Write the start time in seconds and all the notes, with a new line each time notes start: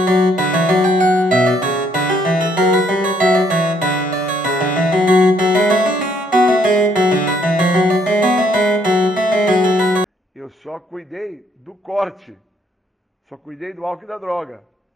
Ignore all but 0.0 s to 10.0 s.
0.07 F#3 D5
0.38 D3 B4
0.54 E3 C#5
0.69 F#3 D5
0.84 G5
1.00 F#5
1.31 B2 E5
1.47 D5
1.62 C#3 C#5
1.94 D3 B4
2.10 G4
2.25 E3
2.41 A4
2.57 F#3 A#4
2.73 B4
2.89 G3
3.04 C#5
3.20 F#3 E5
3.35 D5
3.50 E3 C#5
3.82 D3 B4
4.13 D5
4.29 C#5
4.45 C#3 B4
4.61 D3
4.76 E3
4.92 F#3
5.08 F#3 C#5
5.39 F#3 A4
5.55 G#3 B4
5.70 A3 C#5
5.86 D4
6.01 C#4
6.32 B3 F#4
6.48 A3
6.64 G#3 G#4
6.96 F#3 A4
7.12 D3
7.27 B4
7.43 E3
7.59 F3 C#5
7.74 F#3
7.90 D5
8.06 G#3
8.22 B3 C#5
8.38 A3
8.54 G#3 B4
8.85 F#3 A4
9.17 A3
9.32 G#3
9.47 F#3 G#4
9.64 A4
9.79 B4
9.95 C#5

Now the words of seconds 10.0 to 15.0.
eu só cuidei do corte, só cuidei do álcool e da droga.